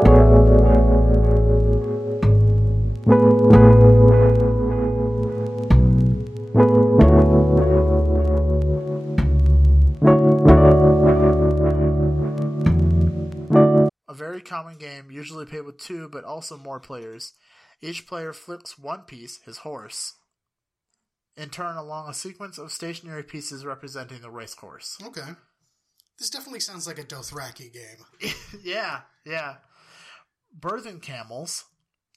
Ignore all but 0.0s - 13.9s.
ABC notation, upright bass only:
X:1
M:4/4
L:1/16
Q:"Swing 16ths" 1/4=69
K:Dlyd
V:1 name="Upright bass" clef=bass
A,,,8 z2 G,,,3 z3 | A,,,8 z2 B,,,2 z4 | D,,8 z2 C,,3 z3 | D,,8 z2 E,,2 z4 |]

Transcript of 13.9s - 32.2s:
a very common game usually played with two but also more players. Each player flips one piece, his horse, in turn along a sequence of stationary pieces representing the race course. Okay. This definitely sounds like a Dothraki game. yeah, yeah. Birthing camels.